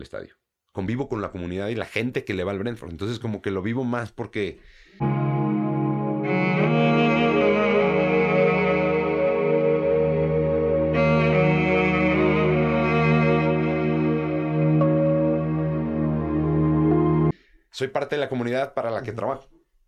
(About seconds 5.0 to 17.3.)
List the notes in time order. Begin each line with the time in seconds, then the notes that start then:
Already playing: D#4 F4
5.06 D#2 D#3 A#3
5.40 G#4 C#5
6.09 A#4
6.25 F#3
6.65 A#3
7.41 G#3
7.81 F#3
9.98 F#4
10.94 A#3
11.34 F#3
12.14 G#3
12.52 A#3
14.43 D#2
14.81 C#5
15.00 F4
15.23 G#4
15.44 C6
16.91 F4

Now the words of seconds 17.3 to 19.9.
soy parte de la comunidad para la que trabajo.